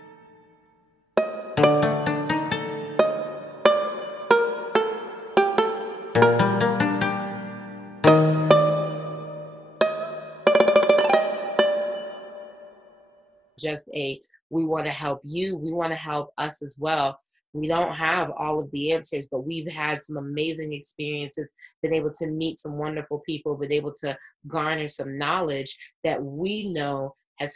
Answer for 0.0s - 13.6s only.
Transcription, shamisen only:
0.00 0.65 D5 medium
1.17 1.59 D#5 medium
1.63 2.51 D5 medium
2.51 2.94 A#4 medium
2.99 3.60 D#5 medium
3.65 4.26 D5 medium
4.31 4.70 A#4 medium
4.75 5.33 A4 medium
5.37 5.56 G4 medium
5.58 6.16 A4 medium
6.22 7.41 A#4 medium
8.07 8.47 D#5 loud
8.51 9.75 D5 loud
9.81 10.42 D#5 medium
10.47 10.53 D5 medium
10.55 10.59 D5 medium
10.60 10.67 D5 medium
10.68 10.74 D5 medium
10.76 10.82 D5 medium
10.83 10.88 D5 medium
10.89 10.96 D5 medium
10.98 11.04 D5 medium
10.98 11.04 A#5 soft
11.04 11.09 A5 soft
11.09 11.54 D#5 medium
11.09 11.22 G5 soft
11.59 13.57 D5 medium

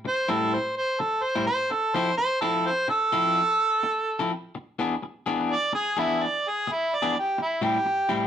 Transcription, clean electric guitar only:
0.05 muted clean electric guitar stroke soft
0.28 0.57 A2 medium
0.28 0.57 G3 medium
0.28 0.56 C4 medium
0.28 0.56 E4 medium
1.00 muted clean electric guitar stroke medium
1.35 1.48 A2 medium
1.35 1.48 G3 medium
1.35 1.47 C4 medium
1.35 1.47 E4 medium
1.71 muted clean electric guitar stroke soft
1.95 2.10 F3 medium
1.95 2.10 C4 medium
1.95 2.10 E4 medium
1.95 2.10 A4 loud
2.18 muted clean electric guitar stroke soft
2.42 2.70 F3 medium
2.42 2.70 C4 medium
2.42 2.69 E4 medium
2.42 2.69 A4 medium
2.88 muted clean electric guitar stroke soft
3.12 3.41 F3 medium
3.12 3.40 C4 medium
3.12 3.40 E4 medium
3.12 3.40 A4 loud
3.83 muted clean electric guitar stroke soft
4.19 4.32 F3 medium
4.19 4.31 C4 medium
4.19 4.31 E4 medium
4.19 4.31 A4 medium
4.55 muted clean electric guitar stroke soft
4.79 4.94 E3 medium
4.79 4.94 B3 medium
4.79 4.94 D4 medium
4.79 4.95 G#4 medium
5.03 muted clean electric guitar stroke soft
5.26 5.54 E3 medium
5.26 5.54 B3 medium
5.26 5.54 D4 medium
5.26 5.53 G#4 medium
5.73 muted clean electric guitar stroke soft
5.97 6.25 E3 medium
5.97 6.25 B3 medium
5.97 6.24 D4 medium
5.97 6.24 G#4 medium
6.67 muted clean electric guitar stroke medium
7.02 7.15 E3 medium
7.02 7.15 B3 medium
7.02 7.14 D4 medium
7.02 7.14 G#4 medium
7.38 muted clean electric guitar stroke soft
7.62 7.77 A2 medium
7.62 7.77 G3 medium
7.62 7.77 C4 medium
7.62 7.78 E4 medium
7.85 muted clean electric guitar stroke soft
8.09 8.26 A2 medium
8.09 8.26 G3 medium
8.09 8.26 C4 medium
8.09 8.26 E4 medium

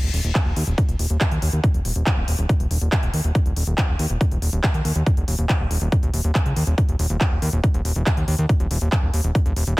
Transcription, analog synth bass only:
0.03 0.10 D#1 medium
0.14 0.21 D#1 loud
0.24 0.32 D#1 medium
0.46 0.53 D#1 medium
0.56 0.64 D#2 loud
0.67 0.74 D#1 medium
0.89 0.96 D#1 medium
0.99 1.07 D#1 loud
1.10 1.17 D#1 medium
1.32 1.39 D#2 medium
1.42 1.49 D#2 loud
1.53 1.60 D#2 medium
1.74 1.82 D#1 medium
1.85 1.92 D#1 loud
1.96 2.03 D#1 medium
2.17 2.24 D#1 medium
2.28 2.35 D#1 loud
2.39 2.46 D#1 medium
2.60 2.67 D#1 medium
2.71 2.78 D#1 medium
2.82 2.89 D#1 medium
3.03 3.10 D#1 medium
3.14 3.21 D#2 loud
3.24 3.32 D#1 medium
3.46 3.53 D#1 medium
3.57 3.64 D#1 loud
3.67 3.74 D#1 medium
3.89 3.96 D#1 medium
3.99 4.07 D#2 loud
4.10 4.17 D#1 medium
4.31 4.39 D#1 medium
4.42 4.49 D#1 loud
4.53 4.60 D#1 medium
4.74 4.82 D#2 medium
4.85 4.92 D#2 loud
4.96 5.03 D#2 medium
5.17 5.24 D#1 medium
5.28 5.35 D#1 loud
5.39 5.46 D#1 medium
5.60 5.67 D#1 medium
5.71 5.78 D#1 loud
5.82 5.89 D#1 loud
6.03 6.10 D#1 medium
6.14 6.21 D#1 loud
6.24 6.32 D#1 medium
6.46 6.53 C#2 medium
6.56 6.64 D#2 medium
6.67 6.74 D#1 medium
6.89 6.96 D#1 medium
6.99 7.07 D#1 loud
7.10 7.17 D#1 medium
7.31 7.39 D#1 medium
7.42 7.49 D#2 loud
7.53 7.60 D#1 medium
7.74 7.82 D#1 medium
7.85 7.92 D#1 loud
7.96 8.03 D#1 medium
8.17 8.24 D#2 medium
8.28 8.35 D#2 loud
8.39 8.46 D#2 medium
8.60 8.67 D#1 medium
8.71 8.78 D#1 loud
8.81 8.89 D#1 medium
9.03 9.10 D#1 medium
9.14 9.21 D#1 loud
9.24 9.32 D#1 loud
9.46 9.53 D#1 medium
9.56 9.64 D#1 loud
9.67 9.74 D#1 medium

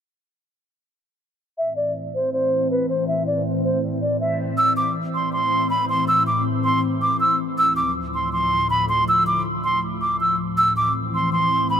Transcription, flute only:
1.58 1.73 E5 loud
1.76 1.92 D5 medium
2.15 2.30 C5 medium
2.33 2.68 C5 medium
2.71 2.86 B4 medium
2.89 3.05 C5 medium
3.08 3.23 E5 loud
3.27 3.42 D5 medium
3.64 3.79 C5 medium
4.02 4.17 D5 medium
4.20 4.36 E5 medium
4.58 4.73 E6 loud
4.77 4.92 D6 medium
5.15 5.30 C6 medium
5.33 5.68 C6 medium
5.70 5.86 B5 medium
5.89 6.05 C6 medium
6.08 6.23 E6 loud
6.27 6.42 D6 medium
6.64 6.80 C6 medium
7.02 7.17 D6 medium
7.20 7.36 E6 medium
7.58 7.73 E6 loud
7.76 7.92 D6 medium
8.14 8.30 C6 medium
8.33 8.68 C6 medium
8.70 8.86 B5 medium
8.89 9.04 C6 medium
9.08 9.24 E6 loud
9.27 9.42 D6 medium
9.64 9.80 C6 medium
10.02 10.17 D6 medium
10.21 10.36 E6 medium
10.58 10.73 E6 loud
10.77 10.92 D6 medium
11.15 11.30 C6 medium
11.33 11.68 C6 medium
11.70 11.80 B5 medium

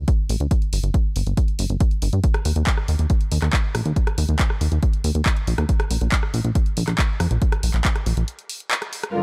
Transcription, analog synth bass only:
0.30 0.36 A1 medium
0.40 0.47 D2 medium
0.73 0.79 G1 medium
0.83 0.90 G1 medium
1.16 1.23 G1 medium
1.27 1.33 G1 medium
1.59 1.66 G1 medium
1.70 1.77 G1 medium
2.02 2.09 G1 medium
2.13 2.20 G2 medium
2.45 2.52 D#2 medium
2.56 2.63 D#2 medium
2.89 2.95 D#2 medium
2.99 3.06 D#2 medium
3.32 3.38 D#2 medium
3.42 3.49 D#2 medium
3.75 3.82 A#1 medium
3.86 3.92 D#2 medium
4.18 4.25 D#2 medium
4.29 4.36 D#2 medium
4.61 4.68 D#2 medium
4.72 4.79 D#2 medium
5.04 5.11 D#2 medium
5.15 5.22 D#2 medium
5.47 5.54 A#1 medium
5.58 5.65 D#2 medium
5.91 5.97 A#1 medium
6.01 6.08 A#1 medium
6.34 6.40 A#1 medium
6.45 6.51 A#1 medium
6.77 6.84 A#1 loud
6.88 6.94 A#1 medium
7.20 7.27 F2 medium
7.31 7.38 A#1 medium
7.63 7.70 A#1 medium
7.74 7.81 A#1 medium
8.07 8.13 A#1 loud
8.17 8.24 A#1 medium

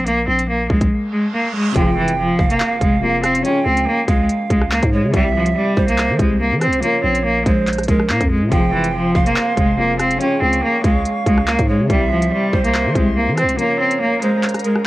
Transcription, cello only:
0.06 0.23 A#3 loud
0.28 0.44 C4 medium
0.49 0.65 A#3 medium
0.70 0.86 G#3 medium
1.12 1.28 G#3 medium
1.33 1.50 A#3 medium
1.54 1.71 G#3 medium
1.76 1.92 F3 medium
1.97 2.13 E3 medium
2.18 2.48 F3 medium
2.50 2.79 A#3 medium
2.81 2.97 G#3 medium
3.03 3.19 A#3 loud
3.24 3.40 C4 medium
3.44 3.61 C#4 medium
3.66 3.82 C4 medium
3.87 4.03 A#3 medium
4.08 4.24 G#3 medium
4.50 4.66 G#3 medium
4.71 4.87 A#3 medium
4.92 5.09 G#3 medium
5.14 5.30 G3 medium
5.35 5.51 F3 medium
5.56 5.86 G3 medium
5.88 6.17 A#3 medium
6.19 6.35 G#3 medium
6.41 6.57 A#3 medium
6.62 6.78 C4 medium
6.82 6.99 A#3 loud
7.04 7.20 C4 medium
7.25 7.41 A#3 medium
7.46 7.62 G#3 medium
7.88 8.05 G#3 medium
8.09 8.26 A#3 medium
8.30 8.47 G#3 medium
8.52 8.68 F3 medium
8.73 8.89 E3 medium
8.94 9.24 F3 medium
9.26 9.55 A#3 medium
9.57 9.73 G#3 medium
9.79 9.95 A#3 medium
10.00 10.16 C4 medium
10.20 10.37 C#4 medium
10.42 10.58 C4 medium
10.63 10.79 A#3 medium
10.84 11.00 G#3 medium
11.26 11.42 G#3 medium
11.47 11.64 A#3 medium
11.69 11.85 G#3 medium
11.90 12.06 G3 medium
12.11 12.27 F3 medium
12.32 12.62 G3 medium
12.64 12.94 A#3 medium
12.95 13.12 G#3 medium
13.17 13.33 A#3 medium
13.38 13.54 C4 medium
13.58 13.75 A#3 loud
13.80 13.96 C4 medium
14.01 14.17 A#3 medium
14.22 14.38 G#3 medium
14.64 14.81 G#3 medium

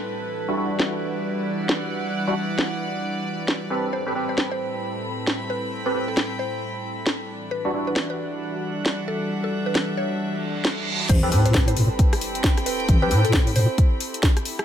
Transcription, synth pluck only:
3.93 4.15 C5 loud
4.29 4.42 C5 medium
4.51 4.73 C5 loud
5.50 5.72 B4 loud
5.86 5.99 B4 medium
6.08 6.30 A4 medium
6.39 7.44 C5 loud
7.51 7.73 B4 loud
7.87 8.00 B4 medium
8.10 8.32 B4 medium
9.08 9.30 A4 loud
9.44 9.57 A4 medium
9.66 9.88 B4 medium
9.97 11.02 C#5 loud
11.09 11.31 C5 loud
11.45 11.58 C5 medium
11.68 11.90 C5 loud
12.66 12.88 B4 loud
13.02 13.15 B4 medium
13.25 13.46 A4 medium
13.56 14.61 C5 loud

